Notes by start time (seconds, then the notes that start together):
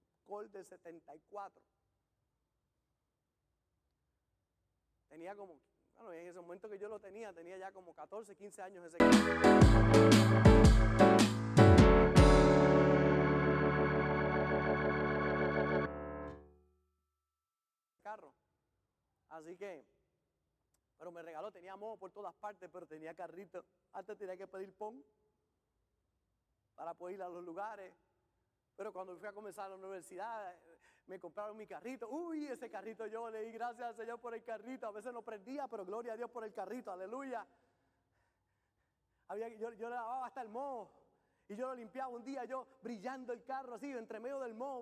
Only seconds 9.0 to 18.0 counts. Already playing: E2 E3 G#4 B4 E5
9.09 G#4 B4 D5, snare, clap, ride, tambourine
9.44 G#3 B3 D4 E4 F#4, ride, tambourine
9.59 A1 A2 G3 C#4 E4 G4 C#5, kick, ride
9.63 tambourine
9.93 G3 A3 C#4 E4 A4, clap, ride, tambourine
10.12 snare, clap, ride, tambourine
10.43 A2 G3 A3 C#4 E4 A4, kick, ride, tambourine
10.55 snare
10.64 kick, ride, tambourine
10.99 G3 A3 C#4 E4 F#4, ride, tambourine
11.19 snare, clap, ride, tambourine
11.57 G3 A3 C#4 E4 F#4, mid tom, ride, tambourine
11.67 floor tom
11.77 D2 D3 F#3 A3 C#4 D4 F#4 C#5, kick, snare, clap
11.81 A4
12.15 D2 F#3 C#4 D4, kick, clap, crash
12.20 A4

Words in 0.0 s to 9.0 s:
Colt de 74. Tenía como, bueno, en ese momento que yo lo tenía, tenía ya como 14, 15 años ese